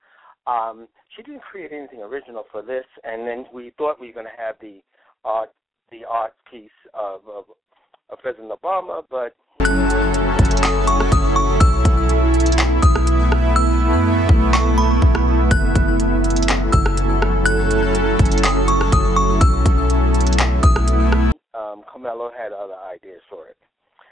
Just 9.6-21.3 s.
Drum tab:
HH |x---x---x---xxxxx---x---x-------|x---x---x---xxxxx---x---x-------|--------------------------------|x---x---x---xxxxx---x---x-------|
CP |----------------x---------------|----------------x---------------|----------------x---------------|----------------x---------------|
SD |----------------------r---------|----------------------r-----r---|--------------------------r-----|----------------------r-----r---|
BD |------------o-----------o-------|o---o---------------o-----------|------------o-----------o-------|o---o---------------o-----------|

HH |x---x---x---xxxxx---x---x-------|x---x---x---xxxxx---x---x-------|
CP |----------------x---------------|----------------x---------------|
SD |----------------------r---------|----------------------r-----r---|
BD |------------o-----------o-------|o---o---------------o-----------|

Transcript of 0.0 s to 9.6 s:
Um, she didn't create anything original for this, and then we thought we were going to have the art, the art piece of, of, of President Obama, but